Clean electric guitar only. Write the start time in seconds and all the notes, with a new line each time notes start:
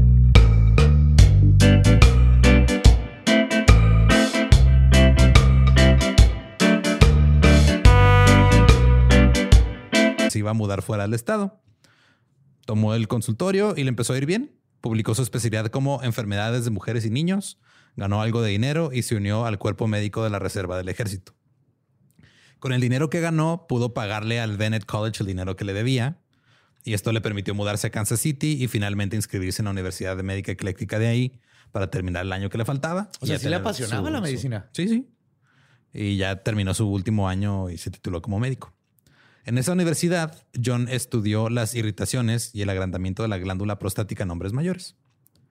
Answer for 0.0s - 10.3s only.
1.61 G3 B3 D4
1.85 G3 B3 D4
2.43 G3 B3 D4
2.68 G3 B3 D4
3.27 A3 C4 E4
3.51 A3 C4 E4
4.09 A3 C4 E4
4.34 A3 C4 E4
4.92 G3 C4 E4
5.17 G3 C4 E4
5.76 G3 C4 E4
6.01 G3 C4 E4
6.60 F#3 A3 D4
6.84 F#3 A3 D4
7.42 F#3 A3 D4
7.67 F#3 A3 D4
8.26 G3 B3 D4
8.51 G3 B3 D4
9.10 G3 B3 D4
9.34 G3 B3 D4
9.93 A3 C4 E4
10.18 A3 C4 E4